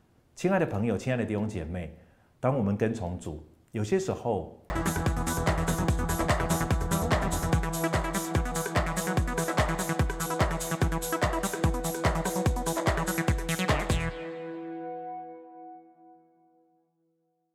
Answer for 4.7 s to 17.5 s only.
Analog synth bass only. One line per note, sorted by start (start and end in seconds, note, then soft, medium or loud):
4.75 4.81 E1 medium
4.86 4.91 E2 loud
4.96 5.02 E1 medium
5.16 5.22 E1 medium
5.27 5.32 E2 loud
5.37 5.43 E1 medium
5.58 5.63 E1 medium
5.68 5.74 E1 loud
5.78 5.84 E1 medium
5.99 6.04 E1 medium
6.09 6.15 E1 loud
6.19 6.25 E1 medium
6.40 6.45 E1 medium
6.50 6.56 E2 loud
6.60 6.66 E1 medium
6.81 6.87 E1 medium
6.91 6.97 E2 loud
7.01 7.07 E1 loud
7.22 7.28 E1 medium
7.32 7.38 E1 loud
7.43 7.48 E1 medium
13.90 14.09 E1 loud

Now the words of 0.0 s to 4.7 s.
亲爱的朋友，亲爱的弟兄姐妹。当我们跟从主，有些时候